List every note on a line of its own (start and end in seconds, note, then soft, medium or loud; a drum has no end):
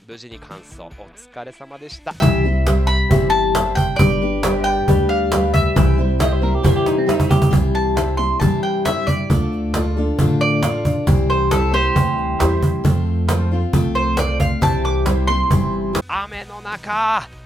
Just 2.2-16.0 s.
2.20 3.01 C2 medium
2.20 2.44 C3 medium
2.20 2.44 E3 medium
2.20 2.44 G3 medium
2.20 2.44 C4 medium
2.20 2.44 E4 medium
2.20 2.43 C5 medium
2.20 2.89 E5 loud
2.20 cajon bass loud
2.44 2.65 G3 soft
2.44 2.66 C4 medium
2.44 2.67 E4 medium
2.44 2.66 C5 medium
2.44 cajon slap soft
2.66 3.11 G3 medium
2.66 3.10 C4 medium
2.66 3.10 E4 medium
2.66 2.94 G4 medium
2.66 2.94 C5 medium
2.66 3.11 C5 medium
2.66 2.95 E5 medium
2.66 cajon slap loud
2.87 3.29 B5 loud
2.87 cajon slap soft
3.09 3.89 G1 medium
3.09 3.55 C3 medium
3.09 3.55 E3 medium
3.09 3.55 G3 medium
3.09 3.55 C4 medium
3.09 3.55 E4 medium
3.09 3.38 G4 medium
3.09 3.38 C5 medium
3.09 3.56 C5 medium
3.09 3.39 E5 medium
3.09 cajon bass loud
3.30 3.75 A5 loud
3.30 cajon slap soft
3.54 3.99 G3 medium
3.54 4.00 C4 medium
3.54 4.00 E4 medium
3.54 3.82 G4 medium
3.54 3.83 C5 medium
3.54 4.00 C5 medium
3.54 3.83 E5 medium
3.54 cajon slap loud
3.75 3.99 G5 loud
3.75 cajon bass medium
3.96 4.77 G1 medium
3.96 4.21 G3 medium
3.96 4.22 D4 medium
3.96 4.66 D5 medium
3.96 cajon bass loud
4.01 4.21 G4 medium
4.01 4.20 B4 medium
4.21 4.43 D4 soft
4.21 4.44 G4 soft
4.21 4.44 B4 medium
4.21 cajon slap soft
4.43 4.87 G3 medium
4.43 4.87 D4 medium
4.43 4.71 G4 medium
4.43 4.88 G4 medium
4.43 4.72 B4 medium
4.43 4.88 B4 medium
4.43 4.64 C5 medium
4.43 4.72 D5 medium
4.43 4.70 E5 medium
4.43 5.76 G5 medium
4.43 cajon slap loud
4.64 5.75 B4 medium
4.64 5.10 G5 loud
4.64 cajon slap soft
4.70 5.76 D5 medium
4.87 5.66 D2 medium
4.87 5.32 G3 medium
4.87 5.32 D4 medium
4.87 5.15 G4 medium
4.87 5.33 G4 medium
4.87 5.16 B4 medium
4.87 5.33 B4 medium
4.87 5.16 D5 medium
4.87 cajon bass loud
5.09 5.51 F5 medium
5.32 5.76 G3 medium
5.32 5.76 D4 medium
5.32 5.60 G4 medium
5.32 5.76 G4 medium
5.32 5.60 B4 medium
5.32 5.77 B4 medium
5.32 5.60 D5 medium
5.32 cajon slap loud
5.54 7.05 E5 medium
5.54 cajon bass medium
5.76 6.54 C2 medium
5.76 5.98 C3 medium
5.76 5.98 E3 medium
5.76 5.98 G3 medium
5.76 5.98 C4 medium
5.76 5.97 E4 medium
5.76 5.97 B4 medium
5.76 5.96 C5 medium
5.76 7.53 E5 medium
5.76 7.53 G5 medium
5.76 cajon bass loud
5.97 6.18 G3 soft
5.97 6.19 C4 medium
5.97 6.19 E4 medium
5.97 7.52 C5 medium
5.97 6.20 C5 medium
5.97 cajon slap soft
6.19 6.42 G3 medium
6.19 6.41 C4 medium
6.19 6.41 E4 medium
6.19 6.48 G4 medium
6.19 6.48 C5 medium
6.19 6.40 C5 medium
6.19 6.33 D#5 loud
6.19 6.49 E5 medium
6.19 cajon slap loud
6.33 6.43 C5 medium
6.42 6.63 G3 medium
6.42 6.63 C4 medium
6.42 6.63 E4 medium
6.42 6.55 A#4 medium
6.42 6.63 C5 medium
6.42 cajon slap soft
6.55 6.66 G4 medium
6.63 7.43 G2 medium
6.63 7.08 C3 medium
6.63 7.09 E3 medium
6.63 7.05 G3 medium
6.63 7.06 C4 medium
6.63 7.07 E4 medium
6.63 6.92 G4 medium
6.63 6.76 A#4 medium
6.63 6.92 C5 medium
6.63 7.08 C5 medium
6.63 6.93 G5 loud
6.63 cajon bass loud
6.63 cajon slap medium
6.76 6.87 G4 medium
6.86 6.97 D#4 medium
6.86 cajon slap medium
6.98 7.09 C4 medium
7.06 7.30 G3 medium
7.06 7.30 C4 medium
7.06 7.29 E4 medium
7.06 7.36 G4 medium
7.06 7.36 C5 medium
7.06 7.28 C5 medium
7.06 7.36 E5 medium
7.06 cajon slap medium
7.11 7.31 D#4 medium
7.20 cajon bass medium
7.29 7.50 G3 soft
7.29 7.50 C4 soft
7.29 7.50 E4 medium
7.29 7.52 G4 medium
7.29 7.50 C5 medium
7.29 cajon bass loud
7.42 cajon bass medium
7.50 8.31 C2 medium
7.50 7.96 C3 medium
7.50 7.96 E3 medium
7.50 7.95 G3 medium
7.50 7.95 C4 medium
7.50 7.96 E4 medium
7.50 7.97 C5 medium
7.50 cajon bass loud
7.75 8.17 A5 medium
7.75 cajon slap soft
7.95 8.18 G3 medium
7.95 8.18 C4 medium
7.95 8.17 E4 medium
7.95 8.24 G4 medium
7.95 8.25 C5 medium
7.95 8.16 C5 medium
7.95 8.25 E5 medium
7.95 cajon slap loud
8.17 8.40 G3 soft
8.17 8.41 C4 soft
8.17 8.41 E4 soft
8.17 8.41 C5 medium
8.17 8.39 C6 medium
8.40 9.20 G2 medium
8.40 8.86 C3 medium
8.40 8.86 E3 medium
8.40 8.85 G3 medium
8.40 8.86 C4 medium
8.40 8.86 E4 medium
8.40 8.86 C5 medium
8.40 8.62 A5 medium
8.40 cajon bass loud
8.63 8.85 G5 medium
8.63 cajon slap soft
8.85 9.08 G3 medium
8.85 9.09 C4 medium
8.85 9.08 E4 medium
8.85 9.13 G4 medium
8.85 9.13 C5 medium
8.85 9.07 C5 medium
8.85 9.07 E5 medium
8.85 9.14 E5 medium
8.85 cajon slap loud
9.07 9.30 G3 soft
9.07 9.30 C4 soft
9.07 9.31 E4 soft
9.07 9.30 C5 soft
9.07 9.93 D5 medium
9.07 cajon bass medium
9.30 10.08 D2 medium
9.30 9.74 D3 medium
9.30 9.73 A3 medium
9.30 9.74 D4 medium
9.30 9.75 F4 medium
9.30 9.75 A4 medium
9.30 cajon bass loud
9.52 cajon slap soft
9.74 9.97 A3 medium
9.74 9.97 D4 medium
9.74 10.02 F4 medium
9.74 9.97 F4 medium
9.74 10.02 A4 medium
9.74 9.96 A4 medium
9.74 10.03 D5 medium
9.74 cajon slap loud
9.96 10.19 D4 soft
9.96 10.19 F4 medium
9.96 10.19 A4 medium
9.96 cajon slap soft
10.19 10.97 A1 medium
10.19 10.63 D3 medium
10.19 10.61 A3 medium
10.19 10.61 D4 medium
10.19 10.63 F4 medium
10.19 10.63 A4 medium
10.19 cajon bass loud
10.41 11.27 D5 loud
10.41 cajon slap soft
10.62 10.85 A3 medium
10.62 10.85 D4 medium
10.62 10.91 F4 medium
10.62 10.85 F4 medium
10.62 10.91 A4 medium
10.62 10.84 A4 medium
10.62 10.91 F5 medium
10.62 cajon slap loud
10.85 11.07 D4 soft
10.85 11.07 F4 soft
10.85 11.07 A4 medium
10.85 cajon bass medium
11.07 11.86 C2 medium
11.07 11.51 C3 medium
11.07 11.52 E3 medium
11.07 11.49 G3 medium
11.07 11.51 C4 medium
11.07 11.51 E4 loud
11.07 11.52 C5 medium
11.07 cajon bass loud
11.29 11.51 C5 medium
11.29 cajon slap soft
11.50 11.73 G3 medium
11.50 11.72 C4 medium
11.50 11.79 E4 medium
11.50 11.72 E4 medium
11.50 11.80 G4 medium
11.50 11.73 A4 medium
11.50 11.80 C5 medium
11.50 11.70 C5 medium
11.50 cajon slap loud
11.72 11.95 G3 soft
11.72 11.95 C4 soft
11.72 11.96 E4 soft
11.72 13.03 G4 medium
11.72 11.95 C5 medium
11.72 13.03 C5 loud
11.95 12.34 D2 medium
11.95 12.40 C3 medium
11.95 12.40 E3 medium
11.95 12.39 G3 medium
11.95 12.40 C4 medium
11.95 12.40 E4 medium
11.95 12.42 C5 medium
11.95 cajon bass loud
12.18 cajon slap soft
12.39 12.78 E2 medium
12.39 12.84 G3 medium
12.39 12.84 C4 medium
12.39 12.67 E4 medium
12.39 12.84 E4 medium
12.39 12.68 G4 medium
12.39 12.68 C5 medium
12.39 12.85 C5 medium
12.39 cajon slap loud
12.63 cajon bass medium
12.84 13.63 F2 medium
12.84 13.28 F3 medium
12.84 13.28 A3 medium
12.84 13.30 C4 medium
12.84 13.29 F4 medium
12.84 13.31 C5 medium
12.84 cajon bass loud
13.07 cajon slap soft
13.28 13.51 A3 medium
13.28 13.52 C4 medium
13.28 13.56 F4 medium
13.28 13.52 F4 medium
13.28 13.56 A4 medium
13.28 13.57 C5 medium
13.28 13.50 C5 medium
13.28 cajon slap loud
13.51 13.73 C4 soft
13.51 13.73 F4 medium
13.51 13.73 C5 medium
13.51 cajon slap soft
13.73 14.52 C2 medium
13.73 14.18 F3 medium
13.73 14.16 A3 medium
13.73 14.17 C4 medium
13.73 14.18 F4 medium
13.73 14.18 C5 medium
13.73 cajon bass loud
13.95 14.17 C5 medium
13.95 cajon slap soft
14.17 14.61 A3 medium
14.17 14.61 C4 medium
14.17 14.45 F4 medium
14.17 14.62 F4 medium
14.17 14.46 A4 medium
14.17 14.46 C5 medium
14.17 14.62 C5 medium
14.17 14.40 D5 medium
14.17 cajon slap loud
14.40 14.62 F5 medium
14.40 cajon bass medium
14.61 15.40 C2 medium
14.61 15.06 C3 medium
14.61 15.06 E3 medium
14.61 15.05 G3 medium
14.61 15.05 C4 medium
14.61 15.06 E4 medium
14.61 15.07 C5 medium
14.61 16.02 C5 medium
14.61 16.02 E5 medium
14.61 16.02 G5 medium
14.61 14.84 A5 medium
14.61 cajon bass loud
14.84 15.27 D6 medium
14.84 cajon slap soft
15.05 15.28 G3 medium
15.05 15.28 C4 medium
15.05 15.34 E4 medium
15.05 15.28 E4 medium
15.05 15.34 G4 medium
15.05 15.35 C5 medium
15.05 15.27 C5 medium
15.05 cajon slap loud
15.27 15.51 G3 soft
15.27 15.50 C4 medium
15.27 15.51 E4 medium
15.27 15.50 C5 medium
15.27 16.02 C6 medium
15.51 16.02 G1 medium
15.51 15.95 C3 medium
15.51 15.95 E3 medium
15.51 15.92 G3 medium
15.51 15.94 C4 medium
15.51 15.94 E4 medium
15.51 15.94 C5 medium
15.51 cajon bass loud
15.73 cajon slap soft
15.93 16.02 G3 medium
15.93 16.02 C4 medium
15.93 16.02 E4 medium
15.93 16.02 G4 medium
15.93 16.02 C5 medium
15.93 16.02 C5 loud
15.93 cajon slap loud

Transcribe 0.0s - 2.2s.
無事に完走。お疲れ様でした。